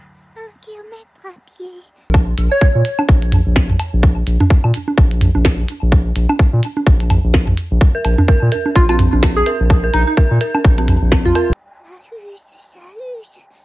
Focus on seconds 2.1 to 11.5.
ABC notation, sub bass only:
X:1
M:4/4
L:1/16
Q:"Swing 16ths" 1/4=127
K:Bbm
V:1 name="Sub bass" clef=bass
B,,,2 B,,, z2 B,, z2 B,,,3 B,,,3 z B,,,- | B,,,2 B,,, z2 B,, z2 B,,,3 B,,,3 z B,,,- | B,,,2 B,,, z2 B,, z2 B,,,3 B,,,3 z B,,, | z2 B,,, z2 B,, z2 B,,,3 B,,,3 z B,,,- |
B,,,2 B,,, z2 B,, z2 B,,,3 B,,,3 z B,,, |]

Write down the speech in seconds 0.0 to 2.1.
Un kilomètre à pied.